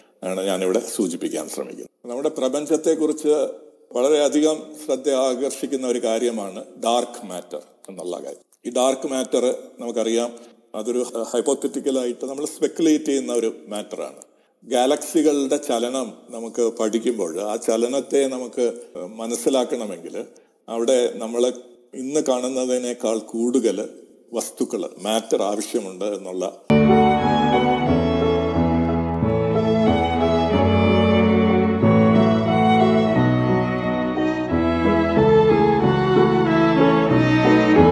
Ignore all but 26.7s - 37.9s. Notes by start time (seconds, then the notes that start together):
Already playing: D2 D3 A3 F#4 D5
26.87 F#4 A4 F#5
27.20 D2 B3 G#5
27.52 F#4 B4 F#5
27.86 E2 E3 C#4 A4 E5
28.21 A4 E5
28.54 E2 B3 G#4
28.88 G#4 E5
29.21 A2 A3 A4 C#5
29.54 A4 E5
29.86 E2 B3 G#4 F#5
30.20 G#4 E5
30.52 F#2 F#3 A3 D5
30.59 C#5
30.65 D5
30.86 F#3
31.17 F#4 D5
31.50 F#4
31.81 A1 E3 A3 F#4 C#5
32.15 F#3 E5
32.47 E3 A3 F#4 E5 F#5
32.80 F#4 E5
33.14 B1 F#3 B3 F#4 D#5
33.49 F#3
33.83 B3 D#5
34.17 D#4 F#4 D#5
34.49 E2 E3 E4 E5 G#5
34.85 G#3 E4 B4
35.15 C#2 E3 A4 A5
35.49 A3 E4 G#4 A4 G#5
35.82 C#2 E3 F#4 F#5 A5
36.16 A3 E4 A4
36.47 E3 E4 E5 A5
36.78 A3 C#4 E4 A4 C#5
37.10 B1 F#3 D#4 D#5 A5
37.44 A3 F#4 B4
37.76 E2 E3 G#4 G#5 B5
37.84 A4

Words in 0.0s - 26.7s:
ആണ് ഞാനിവിടെ സൂചിപ്പിക്കാൻ ശ്രമിക്കുന്നത്. നമ്മുടെ പ്രപഞ്ചത്തെക്കുറിച്ച് വളരെയധികം ശ്രദ്ധ ആകർഷിക്കുന്ന ഒരു കാര്യമാണ് ഡാർക്ക് മാറ്റർ എന്നുള്ള കാര്യം. ഈ ഡാർക്ക് മാറ്റർ നമുക്കറിയാം അതൊരു ഹൈപ്പോത്തറ്റിക്കലായിട്ട് നമ്മൾ സ്പെക്കുലേറ്റ് ചെയ്യുന്ന ഒരു മാറ്ററാണ് ഗാലക്സികളുടെ ചലനം നമുക്ക് പഠിക്കുമ്പോൾ ആ ചലനത്തെ നമുക്ക് മനസ്സിലാക്കണമെങ്കിൽ അവിടെ നമ്മൾ ഇന്ന് കാണുന്നതിനേക്കാൾ കൂടുതൽ വസ്തുക്കൾ മാറ്റർ ആവശ്യമുണ്ട് എന്നുള്ള